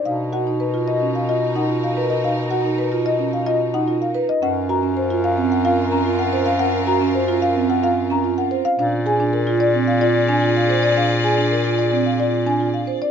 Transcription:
0.05 bass clarinet B2, string section D#4 A#4, marimba D#4 F5
0.33 marimba F#4 F#5
0.47 marimba D#4
0.60 marimba B4
0.74 marimba F4
0.88 marimba D#5
1.01 marimba C#4
1.15 marimba F5
1.29 marimba F4 D#5
1.56 marimba D#4 F#5
1.70 marimba F4
1.84 marimba F5
1.97 marimba B4
2.10 marimba D#5
2.24 marimba D#4 F5
2.51 marimba F#4 F#5
2.65 marimba D#4
2.78 marimba B4
2.92 marimba F4
3.06 marimba D#5
3.19 marimba C#4
3.33 marimba F5
3.46 marimba F4 D#5
3.74 marimba D#4 F#5
3.88 marimba F4
4.02 marimba F5
4.15 marimba B4
4.29 marimba D#5
4.42 bass clarinet F#2, marimba C#4 F#5, string section F4 A#4
4.69 marimba F#4 A#5
4.83 marimba C#4
4.97 marimba C5
5.10 marimba F4
5.24 marimba F5
5.37 marimba C4
5.52 marimba F#5
5.65 marimba F4 F5
5.92 marimba C#4 A#5
6.06 marimba F4
6.19 marimba F#5
6.33 marimba C5
6.46 marimba F5
6.59 marimba C#4 F#5
6.87 marimba F#4 A#5
7.01 marimba C#4
7.15 marimba C5
7.28 marimba F4
7.42 marimba F5
7.56 marimba C4
7.70 marimba F#5
7.83 marimba F4 F5
8.10 marimba C#4 A#5
8.24 marimba F4
8.38 marimba F#5
8.51 marimba C5
8.65 marimba F5
8.79 bass clarinet A#2, marimba D4 F5, string section G#4 D5
9.06 marimba G#4 G#5
9.20 marimba D4
9.33 marimba A#4
9.47 marimba F4
9.60 marimba D5
9.74 marimba C4
9.87 marimba F5
10.01 marimba F4 D5
10.29 marimba D4 G#5
10.42 marimba F4
10.56 marimba F5
10.69 marimba C5
10.83 marimba D5
10.97 marimba D4 F5
11.24 marimba G#4 G#5
11.38 marimba D4
11.51 marimba A#4
11.65 marimba F4
11.79 marimba D5
11.92 marimba C4
12.06 marimba F5
12.19 marimba F4 D5
12.47 marimba D4 G#5
12.60 marimba F4
12.74 marimba F5
12.87 marimba C5
13.02 marimba D5

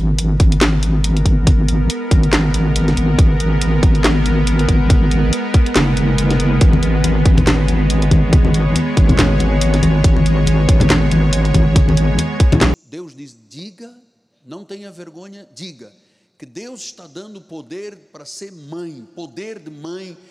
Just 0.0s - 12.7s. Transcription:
Already playing: wobble bass G#1, synth drone G#3 B3 A#4
0.19 closed hi-hat
0.40 wobble bass G#1, kick, closed hi-hat
0.52 closed hi-hat
0.61 snare, clap, closed hi-hat
0.83 closed hi-hat
1.04 closed hi-hat
1.17 closed hi-hat
1.26 wobble bass G#1, kick, closed hi-hat
1.47 kick, closed hi-hat
1.69 closed hi-hat
1.90 closed hi-hat
2.11 wobble bass G#1, kick, closed hi-hat
2.23 closed hi-hat
2.33 snare, clap, closed hi-hat
2.54 closed hi-hat
2.76 closed hi-hat
2.88 snare, closed hi-hat
2.97 wobble bass G#1, closed hi-hat
3.18 wobble bass G#1, kick, closed hi-hat
3.40 closed hi-hat
3.61 closed hi-hat
3.83 wobble bass G#1, kick, closed hi-hat
3.95 closed hi-hat
4.04 snare, clap, closed hi-hat
4.26 closed hi-hat
4.47 closed hi-hat
4.59 closed hi-hat
4.69 wobble bass G#1, kick, closed hi-hat
4.90 kick, closed hi-hat
5.11 closed hi-hat
5.33 closed hi-hat
5.54 kick, closed hi-hat
5.66 closed hi-hat
5.76 wobble bass F#1, snare, clap, closed hi-hat
5.97 closed hi-hat
6.18 closed hi-hat
6.31 snare, closed hi-hat
6.40 closed hi-hat
6.61 wobble bass G#1, synth drone C#5, kick, closed hi-hat
6.73 high conga
6.83 closed hi-hat
7.04 closed hi-hat, high conga
7.26 wobble bass G#1, kick, closed hi-hat
7.38 closed hi-hat, high conga, low conga
7.47 snare, clap, closed hi-hat, low conga
7.68 closed hi-hat, high conga
7.90 closed hi-hat
8.02 closed hi-hat
8.11 wobble bass G#1, kick, closed hi-hat, high conga
8.33 kick, closed hi-hat
8.45 high conga
8.54 closed hi-hat
8.76 closed hi-hat, high conga
8.97 wobble bass G#1, kick, closed hi-hat
9.09 closed hi-hat, high conga, low conga
9.19 snare, clap, closed hi-hat, low conga
9.40 closed hi-hat, high conga
9.61 closed hi-hat
9.74 snare, closed hi-hat
9.83 wobble bass G#1, closed hi-hat, high conga
10.04 wobble bass G#1, kick, closed hi-hat
10.16 high conga
10.26 closed hi-hat
10.46 closed hi-hat, high conga
10.69 wobble bass G#1, kick, closed hi-hat
10.80 closed hi-hat, high conga, low conga
10.90 snare, clap, closed hi-hat, low conga
11.11 closed hi-hat, high conga
11.33 closed hi-hat
11.45 closed hi-hat
11.54 wobble bass G#1, kick, closed hi-hat, high conga
11.76 kick, closed hi-hat
11.89 high conga
11.97 closed hi-hat
12.18 closed hi-hat, high conga
12.40 kick, closed hi-hat
12.52 closed hi-hat, high conga, low conga
12.61 wobble bass A#1, snare, clap, closed hi-hat, low conga

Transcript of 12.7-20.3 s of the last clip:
Deus diz: diga, não tenha vergonha, diga, que Deus está dando poder para ser mãe, poder de mãe